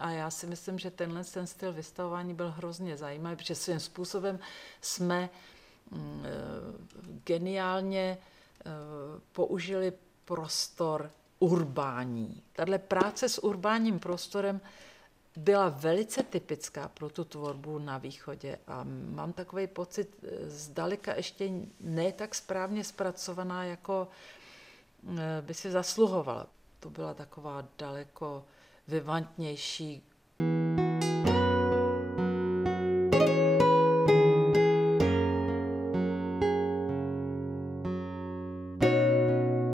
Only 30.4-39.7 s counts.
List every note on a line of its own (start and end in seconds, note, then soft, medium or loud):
30.40 31.25 E3 soft
30.40 31.19 B3 soft
30.40 31.19 E4 soft
30.40 30.78 G#4 medium
30.78 31.01 F#4 medium
31.01 31.25 G#4 soft
31.24 33.11 F#2 medium
31.24 31.71 B3 medium
31.24 33.12 C#4 medium
31.24 32.65 F#4 medium
31.24 33.18 B4 medium
31.72 33.06 B3 soft
32.18 33.06 F#3 medium
32.66 33.12 F#4 medium
33.12 34.52 E3 medium
33.12 33.59 C#4 soft
33.12 34.95 G#4 medium
33.12 33.19 C#5 medium
33.20 33.26 D#5 medium
33.26 33.60 C#5 medium
33.60 35.01 C#4 soft
33.60 34.08 B4 medium
34.06 34.53 D#3 medium
34.06 34.53 G#4 medium
34.53 35.00 E3 medium
34.53 35.00 G#4 medium
35.00 38.79 F#2 medium
35.00 35.47 A#3 medium
35.00 38.80 C#4 medium
35.00 36.40 G#4 medium
35.00 36.85 A#4 medium
35.48 38.74 A#3 soft
35.94 37.84 F#3 medium
36.42 38.74 G#4 medium
36.89 37.84 C#3 soft
37.85 38.74 F#3 medium
38.81 39.73 B2 medium
38.81 39.27 C#4 medium
38.81 39.73 D#4 medium
38.81 39.73 F#4 medium
38.81 39.73 C#5 medium
39.28 39.73 C#4 soft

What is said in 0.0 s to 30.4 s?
a já si myslím, že tenhle ten styl vystavování byl hrozně zajímavý, protože svým způsobem jsme eh, geniálně eh, použili prostor urbání. Tahle práce s urbáním prostorem byla velice typická pro tu tvorbu na východě a mám takový pocit, eh, zdaleka ještě ne tak správně zpracovaná, jako by si zasluhovala. To byla taková daleko vivantnější